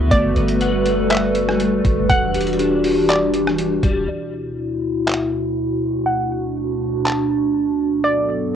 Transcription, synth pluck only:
0.11 1.06 D5 loud
1.11 1.57 E5 medium
2.10 3.05 F#5 loud
3.09 3.56 D5 medium
4.08 5.03 D5 loud
5.07 5.53 E5 medium
6.06 7.01 F#5 loud
7.05 7.52 A5 medium
8.04 8.55 D5 loud

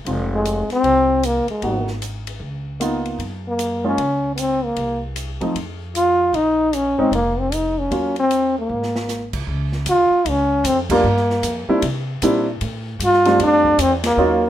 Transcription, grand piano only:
0.07 1.15 G#3 soft
0.07 1.15 C4 soft
0.07 1.16 D#4 soft
0.07 1.16 F4 medium
1.63 1.85 A#3 soft
1.63 1.85 B3 soft
1.63 1.85 D#4 soft
1.63 1.86 F#4 medium
2.80 3.19 A#3 medium
2.80 3.20 B3 medium
2.80 3.20 D#4 medium
2.80 3.20 F4 medium
3.84 3.97 G#3 medium
3.84 3.97 A#3 medium
3.84 3.97 C#4 medium
3.84 3.97 F4 medium
5.41 5.54 F3 medium
5.41 5.54 A3 soft
5.41 5.54 C4 soft
5.41 5.54 D#4 medium
6.98 7.11 G#3 medium
6.98 7.11 C4 medium
6.98 7.11 C#4 medium
6.98 7.11 D#4 medium
7.91 8.13 F#3 soft
7.91 8.13 A#3 soft
7.91 8.14 C#4 soft
7.91 8.14 F4 soft
10.91 11.03 G3 medium
10.91 11.03 A3 medium
10.91 11.03 A#3 medium
10.91 11.04 D4 medium
10.91 11.03 F4 medium
11.69 11.81 G3 medium
11.69 11.82 A#3 medium
11.69 11.81 C4 medium
11.69 11.82 D4 medium
11.69 11.82 E4 medium
12.22 12.45 G3 medium
12.22 12.45 A#3 medium
12.22 12.45 C4 medium
12.22 12.45 D4 medium
12.22 12.45 E4 medium
13.25 13.76 G3 medium
13.25 13.76 A3 medium
13.25 13.76 C4 medium
13.25 13.76 D4 medium
13.25 13.76 F4 medium
14.18 14.40 F#3 medium
14.18 14.41 A#3 medium
14.18 14.41 C#4 medium
14.18 14.41 D#4 medium
14.18 14.41 F4 medium

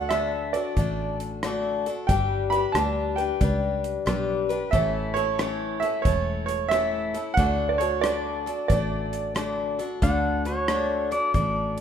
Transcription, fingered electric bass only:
0.00 0.57 D2 medium
0.77 1.89 A1 medium
2.09 2.65 G1 medium
2.75 3.31 D2 medium
3.41 3.97 C#2 medium
4.07 4.63 B1 medium
4.73 5.86 A1 medium
6.05 7.18 E1 medium
7.37 8.50 D2 medium
8.70 9.82 A1 medium
10.02 11.15 D2 medium
11.35 11.81 A1 medium

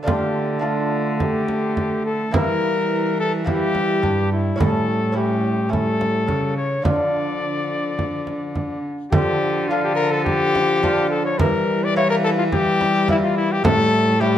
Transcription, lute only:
0.03 2.29 D3 soft
0.03 0.58 A3 soft
0.03 0.60 D4 soft
0.03 0.61 F4 soft
0.59 2.27 A3 soft
0.59 2.28 D4 soft
0.59 2.29 F4 soft
2.31 3.98 E3 medium
2.31 3.42 A#3 soft
2.31 3.42 E4 soft
3.44 4.54 A#3 soft
3.44 4.55 E4 soft
4.02 4.55 G2 medium
4.56 6.23 A2 medium
4.56 5.11 C#4 soft
4.56 5.12 E4 soft
5.12 5.68 C#4 soft
5.12 5.69 E4 soft
5.69 6.80 C#4 soft
5.69 6.80 E4 soft
6.27 6.80 C#3 soft
6.82 8.89 D3 soft
6.82 9.07 D4 soft
6.82 9.08 F4 soft
9.13 11.35 D3 medium
9.70 10.22 D4 medium
9.70 10.22 F4 medium
10.83 11.35 D4 medium
10.83 11.36 F4 medium
11.39 13.60 E3 medium
11.96 12.48 A#3 medium
11.96 12.48 E4 medium
13.08 13.60 A#3 medium
13.08 13.61 E4 medium
13.64 14.37 A2 medium
14.21 14.37 C#4 medium
14.21 14.37 E4 medium

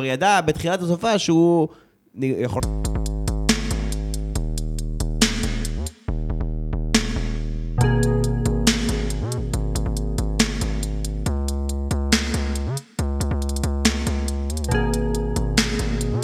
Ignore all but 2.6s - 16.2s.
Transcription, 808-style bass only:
2.63 2.84 G#1 loud
2.84 2.95 G#1 loud
2.95 3.26 G#1 loud
3.28 3.51 G#1 loud
3.49 3.70 G1 loud
3.71 4.33 G#1 loud
4.36 4.98 D#1 loud
5.00 5.42 D#1 loud
5.43 5.77 D#1 loud
5.76 5.86 D#2 loud
6.08 6.29 D#1 loud
6.30 6.40 D#1 loud
6.41 6.72 D#1 loud
6.73 7.14 D#1 loud
7.16 7.61 D#1 loud
7.59 7.72 E1 medium
7.70 7.80 D#1 loud
7.81 8.43 G#1 loud
8.46 8.87 G#1 loud
8.89 9.23 G#1 loud
9.21 9.39 B2 loud
9.37 9.53 G#1 medium
9.54 9.74 G#1 loud
9.75 9.85 G#1 loud
9.86 10.17 G#1 loud
10.18 10.41 G#1 loud
10.40 10.60 G1 loud
10.62 11.24 G#1 loud
11.26 11.88 C#2 loud
11.91 12.32 C#2 loud
12.34 12.68 C#2 loud
12.66 12.77 C#3 loud
12.99 13.20 C#2 loud
13.20 13.31 C#2 loud
13.31 13.62 C#2 loud
13.63 14.05 C#2 loud
14.07 14.51 C#2 loud
14.50 14.62 D#2 loud
14.61 14.71 C#2 loud
14.71 15.34 G#1 loud
15.36 15.78 G#1 loud
15.79 16.13 G#1 loud
16.12 16.23 B2 loud

